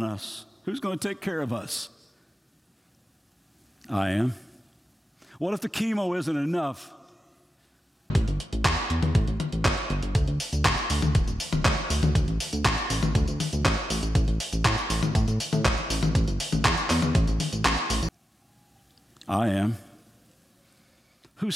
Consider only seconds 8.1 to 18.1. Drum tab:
HH |xxxxxxxxxxxxxxxx|xxoxxxoxxxoxxxox|xxoxxxoxxxoxoxox|xxoxxxoxxxoxxxox|
TB |----------------|x-xxxxxxxxxxx-xx|x-xxxxxxxxxxx-xx|x-xxxxxxxxxxx-xx|
CP |----x-------x---|----x-------x---|----x-------x---|----x-------x---|
T1 |-------o--o-----|-------o---o---o|-------o--o-----|-------o---o---o|
BD |o---o---o---o---|o---o---o---o---|o---o---o---o---|o---o---o---o---|

HH |xxoxxxoxxxoxoxox|
TB |xxxxxxxxxxxxx-xx|
CP |----x-x-----x---|
T1 |---o---o--o-----|
BD |o---o---o-------|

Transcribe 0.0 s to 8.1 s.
us, who's going to take care of us? I am. What if the chemo isn't enough?